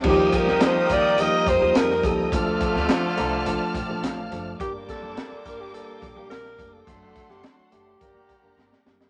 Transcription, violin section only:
\new Staff \with { instrumentName = "Violin section" } { \time 4/4 \key g \minor \tempo 4 = 106 <bes' g'' ees'''>1 | <d'' a'' f'''>1 | <bes g'' d'''>1 | <a' fis'' c'''>2 <g' d'' bes''>2 | }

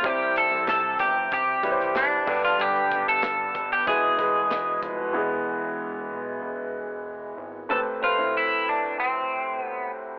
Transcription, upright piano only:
<<
  \new Staff \with { instrumentName = "Upright piano" } { \time 4/4 \key a \minor \tempo 4 = 94 <g e' c''>4. r4 <g e' b' c''>4 <g d' b'>8~ | <g d' b'>4 r4 <gis e' b'>8 <gis e' b'>4 r8 | r1 | <a c' b'>16 r16 <a c' b'>16 <a c' e'>4. r4. r16 | }
  \new Staff \with { instrumentName = "Upright piano" } { \clef bass \time 4/4 \key a \minor c4. r2 <g, d>8~ | <g, d>4 r4 b,4. r8 | <e gis b>1 | <a, c>4. r2 r8 | }
>>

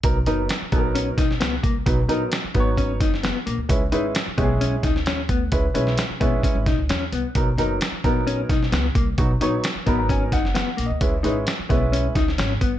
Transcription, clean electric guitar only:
\new Staff \with { instrumentName = "Clean electric guitar" } { \time 4/4 \key b \major \tempo 4 = 131 r8 dis'8 r8 b8 cis'8 dis'8 b8 ais8 | r8 dis'8 r8 b8 cis'8 dis'8 b8 ais8 | r8 dis'8 r8 b8 cis'8 dis'8 cis'8 b8 | r8 cis'8 r8 b8 cis'8 dis'8 cis'8 b8 |
r8 dis'8 r8 b8 cis'8 dis'8 b8 ais8 | r8 dis'8 r8 b8 cis'8 dis'8 b8 ais8 | r8 dis'8 r8 b8 cis'8 dis'8 cis'8 b8 | }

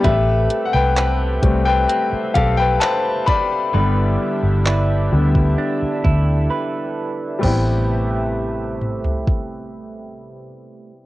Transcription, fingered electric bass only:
\new Staff \with { instrumentName = "Fingered electric bass" } { \clef bass \time 4/4 \key a \minor \tempo 4 = 65 a,,8 r16 c,8. c,8 r8 b,,8 r4 | g,,8 r16 g,,8. d,8 r8 d,8 r4 | a,,1 | }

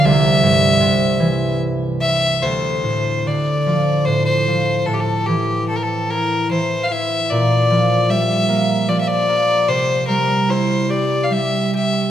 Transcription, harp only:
\new Staff \with { instrumentName = "Harp" } { \clef bass \time 3/4 \key d \minor \tempo 4 = 74 c,8 g,8 c8 e4. | d,8 a,8 d8 f8 a,8 f8 | a,8 e8 c'8 e'8 e8 e'8 | bes,8 f8 g8 bes8 f8 bes8 |
c8 g8 e'8 g'8 g8 g'8 | }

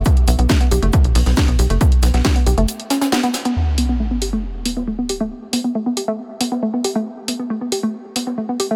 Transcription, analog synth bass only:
\new Staff \with { instrumentName = "Analog synth bass" } { \clef bass \time 4/4 \key a \mixolydian \tempo 4 = 137 r8 b,,16 b,,16 r8 b,,16 fis,,16 r16 b,,16 b,,16 b,,16 r16 b,,16 b,,16 fis,,16 | r8 b,,16 b,,16 r8 b,,16 fis,,16 r2 | r1 | r1 |
r1 | }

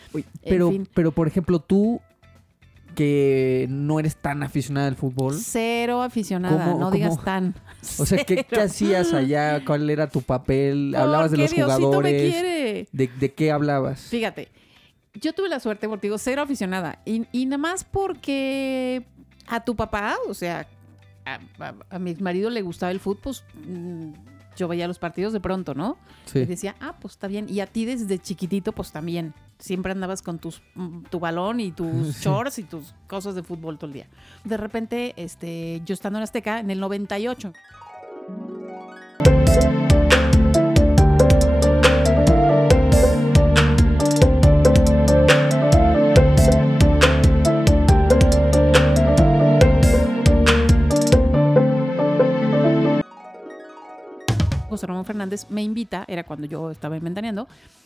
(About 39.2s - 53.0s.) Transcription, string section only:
\new Staff \with { instrumentName = "String section" } { \time 4/4 \key d \minor \tempo 4 = 139 << { <f c' a'>1 | <g bes bes'>1~ | <g bes bes'>1 | <f c' a'>1~ |
<f c' a'>1 | <g bes bes'>1~ | <g bes bes'>1 | <f c' a'>1 | } \\ { d'1 | d'1~ | d'1~ | d'1~ |
d'1~ | d'1~ | d'1 | d'1 | } >> }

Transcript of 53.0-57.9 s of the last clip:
José Ramón Fernández me invita, era cuando yo estaba inventaneando,